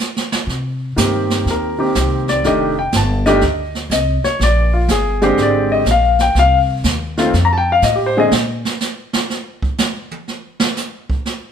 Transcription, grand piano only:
0.96 D#3 A#3 C4 G4
1.51 A#4
1.78 D#3 A#3 C4 G4
2.29 D5
2.45 D#3 A3 D4 G4 D#5
2.79 G5
2.96 A5
3.26 D#3 A3 D4 G4 D#5
3.92 D#5
4.24 C#5
4.43 D5
4.74 F4
4.91 G#4
5.22 D3 G#3 C4 G4 C5
5.43 D5
5.72 D#5
5.91 F5
6.21 G5
6.39 F5
7.18 D#3 A3 C4 F4
7.45 A#5
7.53 A5
7.58 G5
7.72 F5
7.84 D#5
7.95 G4
8.06 C5
8.17 D3 G#3 C4 G#4 D#5

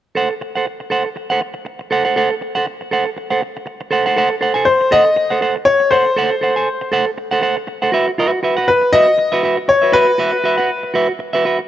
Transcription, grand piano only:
4.65 C5
4.92 D#5
5.65 C#5
5.91 C5
8.68 B4
8.93 D#5
9.69 C#5
9.93 B4

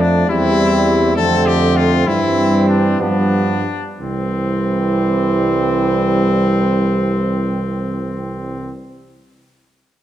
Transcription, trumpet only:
0.00 D4
0.29 E4
1.17 A4
1.46 G4
1.76 F4
2.07 E4
2.68 D4
3.01 D4
4.01 C4

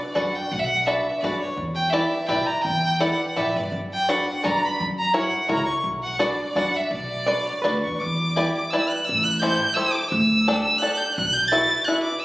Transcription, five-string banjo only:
0.15 D4 F#4 B4 D5
0.87 D4 F#4 B4 D5
1.24 D4 F#4 B4 D5
1.93 E4 G4 B4 D5
2.28 E4 G4 B4 D5
3.00 E4 G4 B4 D5
3.36 E4 G4 B4 D5
4.09 D4 F#4 B4 D5
4.44 D4 F#4 B4 D5
5.14 E4 F#4 A#4 C#5
5.49 E4 F#4 A#4 C#5
6.19 D4 F#4 B4 D5
6.56 D4 F#4 B4 D5
7.27 D4 F#4 B4 D5
7.64 D4 F#4 B4 D5
8.36 E4 G4 B4 D5
8.73 E4 G4 B4 D5
9.42 E4 G4 A4 C5
9.76 E4 G4 A4 C5
10.48 D4 G4 A4 D5
10.82 D4 G4 A4 D5
11.52 E4 F#4 B4 E5
11.88 E4 F#4 B4 E5

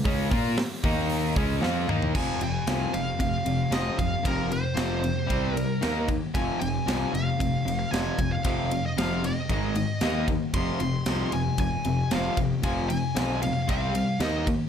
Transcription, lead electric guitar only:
2.16 G#5
2.43 G#5
2.94 F5
3.20 F5
3.73 D#5
3.99 F5
4.27 A#4
4.53 C5
5.55 A#4
6.35 G#5
6.60 G#5
7.14 F5
7.79 F5
7.91 G#5
8.32 F5
8.46 F5
8.86 D#5
8.98 F5
9.26 D#5
10.54 C6
10.80 C6
11.33 G#5
11.60 G#5
12.14 F5
12.64 G#5
12.89 G#5
13.42 F5
13.71 F5
14.22 D#5

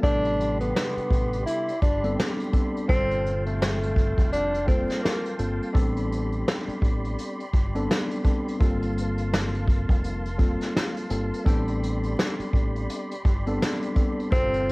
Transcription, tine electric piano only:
0.02 C3 G3 B3 D4 A4
2.03 G3 B3 C4 D4 A4
2.52 G3 B3 C4 D4 A4
2.88 A#2 G3 C4 F4 A4
4.66 G3 A#3 C4 F4 A4
5.38 G3 A#3 C4 F4 A4
5.73 G3 B3 C4 D4 A4
7.75 G3 B3 C4 D4 A4
8.23 G3 B3 C4 D4 A4
8.59 G3 A#3 C4 F4 A4
10.38 G3 A#3 C4 F4 A4
11.09 G3 A#3 C4 F4 A4
11.45 G3 B3 C4 D4 A4
13.46 G3 B3 C4 D4 A4
13.95 G3 B3 C4 D4 A4
14.31 A#2 G3 C4 F4 A4

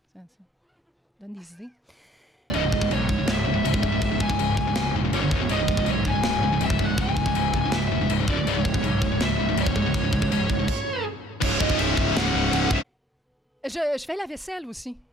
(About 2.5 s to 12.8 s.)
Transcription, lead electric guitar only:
2.55 D#5
2.93 C#5
3.31 E5
4.03 E5
4.21 G#5
5.14 C#5
5.51 D#5
5.91 C#5
6.08 G#5
6.65 E5
6.84 F#5
7.01 G#5
7.58 G#5
7.75 E5
8.30 D5
8.48 D5
8.59 C#5
9.23 E5
9.62 C#5
11.43 C#5
11.61 D#5
11.78 E5
12.16 F#5
12.72 E5

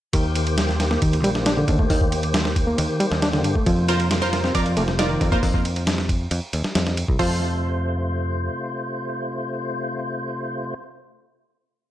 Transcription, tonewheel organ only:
0.14 D#3 A#3 G4 C5
3.66 C3 F4
7.19 C3 A3 F4 C5

